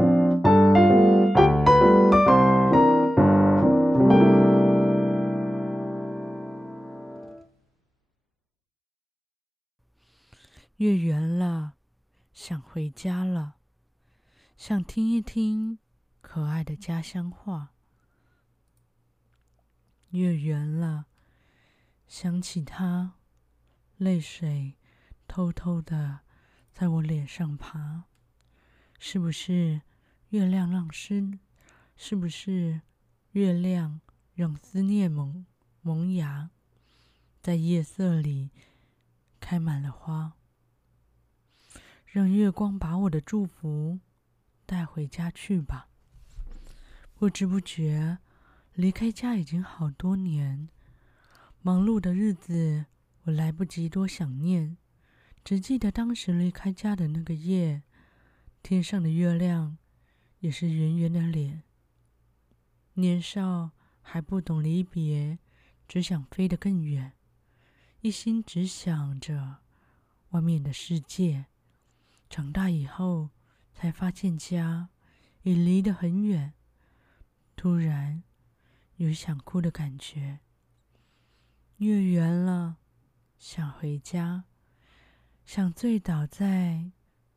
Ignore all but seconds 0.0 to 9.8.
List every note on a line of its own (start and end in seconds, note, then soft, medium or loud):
0.00 0.30 F3 medium
0.00 0.30 C4 medium
0.00 0.30 D4 medium
0.00 0.26 F4 medium
0.00 0.24 F5 medium
0.44 0.83 G2 medium
0.44 0.73 A4 medium
0.44 0.72 A5 medium
0.75 0.89 F4 medium
0.75 1.37 F5 medium
0.89 1.21 G3 medium
0.89 1.21 A3 soft
0.89 1.21 B3 soft
0.89 1.21 F4 medium
1.35 1.74 D2 medium
1.35 1.45 G4 medium
1.35 1.43 G5 medium
1.66 2.08 B4 medium
1.66 2.08 B5 loud
1.81 2.12 G3 medium
1.81 2.12 A3 soft
1.81 2.12 B3 soft
1.81 2.12 F4 medium
2.12 2.26 D5 medium
2.12 2.27 D6 loud
2.26 2.65 C2 medium
2.26 2.70 C5 medium
2.26 2.69 C6 medium
2.71 3.02 E3 soft
2.71 3.02 A#3 soft
2.71 3.02 C4 soft
2.71 3.03 D4 medium
2.71 3.89 A#4 medium
2.71 3.89 A#5 medium
3.17 3.56 G1 medium
3.17 3.56 G2 medium
3.61 3.93 E3 medium
3.61 3.93 A#3 soft
3.61 3.93 C4 medium
3.61 3.94 D4 medium
3.95 7.13 C3 medium
4.00 7.18 G3 medium
4.05 7.23 A3 medium
4.10 7.28 A#3 medium
4.10 7.24 G5 medium
4.15 7.33 D4 medium
4.20 7.38 E4 medium